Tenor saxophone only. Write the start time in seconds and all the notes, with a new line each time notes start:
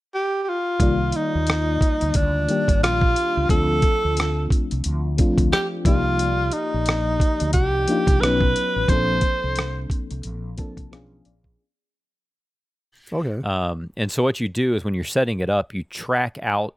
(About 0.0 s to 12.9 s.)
0.14 G4
0.43 G4
0.49 F4
1.16 D#4
2.16 D4
2.83 F4
3.50 A4
5.52 G4
5.86 F4
6.53 D#4
7.53 G4
8.21 B4
8.89 C5